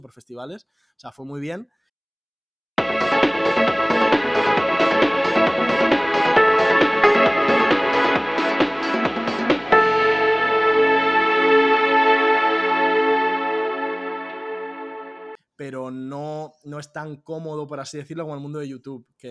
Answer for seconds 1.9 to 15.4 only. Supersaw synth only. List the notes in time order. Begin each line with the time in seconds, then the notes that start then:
2.78 C#5 E5
3.12 A4 C#5
3.56 C#5 E5
3.90 A4 C#5
4.12 G#4 B4
4.35 G#4 B4
4.57 C#5 E5
4.91 A4 C#5
5.36 C#5 E5
5.69 E4 C#5
5.91 G#4 B4
6.14 G#4 B4
6.36 C#5 E5
6.70 A4 C#5
7.15 C#5 E5
7.48 A4 C#5
7.71 G#4 B4
7.93 G#4 B4
9.72 A4